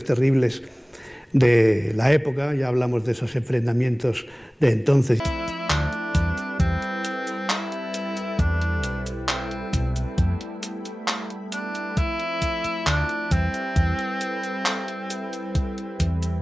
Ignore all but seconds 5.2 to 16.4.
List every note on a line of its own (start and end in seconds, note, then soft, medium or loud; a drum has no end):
5.20 6.05 F3 medium
5.20 6.14 F3 medium
5.20 6.06 A3 medium
5.20 6.06 C4 medium
5.20 5.66 E4 loud
5.20 6.07 E4 medium
5.20 6.14 D5 medium
5.20 6.13 C6 medium
5.25 kick medium
5.25 closed hi-hat medium
5.25 cabasa medium
5.48 muted fingered electric bass stroke soft
5.48 closed hi-hat soft
5.48 cabasa soft
5.70 5.85 D2 loud
5.70 6.56 D4 loud
5.70 clap loud
5.70 closed hi-hat medium
5.70 cabasa soft
5.93 closed hi-hat soft
6.13 6.30 E2 medium
6.13 10.08 G3 medium
6.13 10.09 C4 medium
6.13 10.10 E4 loud
6.13 11.93 A4 medium
6.13 10.09 B4 medium
6.13 11.93 G5 medium
6.13 10.14 A5 medium
6.13 kick loud
6.13 closed hi-hat medium
6.13 cabasa medium
6.38 closed hi-hat soft
6.38 cabasa soft
6.60 6.75 E2 medium
6.60 7.45 C4 loud
6.60 kick loud
6.60 closed hi-hat medium
6.60 cabasa soft
6.82 closed hi-hat soft
7.05 closed hi-hat medium
7.05 cabasa medium
7.27 closed hi-hat soft
7.27 cabasa soft
7.49 8.41 E4 loud
7.49 clap loud
7.49 closed hi-hat medium
7.49 cabasa soft
7.72 closed hi-hat soft
7.94 closed hi-hat medium
7.94 cabasa medium
8.17 closed hi-hat soft
8.17 cabasa soft
8.39 8.83 E2 medium
8.39 9.02 D4 loud
8.39 kick loud
8.39 closed hi-hat medium
8.39 cabasa soft
8.61 closed hi-hat soft
8.83 9.62 B1 loud
8.83 closed hi-hat medium
8.83 cabasa medium
9.06 closed hi-hat soft
9.06 cabasa soft
9.28 9.92 C4 medium
9.28 clap loud
9.28 closed hi-hat medium
9.28 cabasa soft
9.51 closed hi-hat soft
9.73 10.04 B1 loud
9.73 kick loud
9.73 closed hi-hat medium
9.73 cabasa medium
9.96 closed hi-hat soft
9.96 cabasa soft
10.17 10.33 F2 loud
10.17 11.87 G3 medium
10.17 11.88 A3 medium
10.17 11.89 B3 medium
10.17 11.89 E4 medium
10.17 11.95 E5 medium
10.17 11.95 B5 medium
10.17 kick loud
10.17 closed hi-hat medium
10.17 cabasa soft
10.41 closed hi-hat soft
10.63 closed hi-hat medium
10.63 cabasa medium
10.85 closed hi-hat soft
10.85 cabasa soft
11.08 clap loud
11.08 closed hi-hat medium
11.08 cabasa soft
11.30 closed hi-hat soft
11.52 11.99 D4 loud
11.52 closed hi-hat medium
11.52 cabasa medium
11.75 closed hi-hat soft
11.75 cabasa soft
11.95 13.22 F3 medium
11.95 13.30 F3 medium
11.95 13.22 A3 medium
11.95 13.23 C4 medium
11.95 12.87 E4 loud
11.95 13.23 E4 medium
11.95 13.30 D5 medium
11.95 16.41 A5 medium
11.95 kick loud
11.95 closed hi-hat medium
11.95 cabasa soft
12.20 closed hi-hat soft
12.42 kick medium
12.42 closed hi-hat medium
12.42 cabasa medium
12.64 muted fingered electric bass stroke soft
12.64 closed hi-hat soft
12.64 cabasa soft
12.87 13.02 D2 loud
12.87 13.33 D4 loud
12.87 clap loud
12.87 closed hi-hat medium
12.87 cabasa soft
13.09 closed hi-hat soft
13.30 13.47 E2 medium
13.30 16.41 G3 loud
13.30 16.41 C4 loud
13.30 16.41 C4 medium
13.30 16.41 E4 loud
13.30 16.41 A4 medium
13.30 16.41 B4 medium
13.30 16.41 G5 medium
13.30 kick loud
13.30 closed hi-hat medium
13.30 cabasa medium
13.54 closed hi-hat soft
13.54 cabasa soft
13.76 13.92 E2 loud
13.76 kick loud
13.76 closed hi-hat medium
13.76 cabasa soft
13.99 closed hi-hat soft
14.21 closed hi-hat medium
14.21 cabasa medium
14.43 closed hi-hat soft
14.43 cabasa soft
14.66 clap loud
14.66 closed hi-hat medium
14.66 cabasa soft
14.88 closed hi-hat soft
15.10 closed hi-hat loud
15.10 cabasa medium
15.33 closed hi-hat soft
15.33 cabasa soft
15.55 kick loud
15.55 closed hi-hat medium
15.55 cabasa soft
15.78 closed hi-hat soft
16.00 16.41 E2 medium
16.00 kick medium
16.00 closed hi-hat medium
16.00 cabasa medium
16.23 closed hi-hat soft
16.23 cabasa soft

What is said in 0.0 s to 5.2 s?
terribles de la época, ya hablamos de esos enfrentamientos de entonces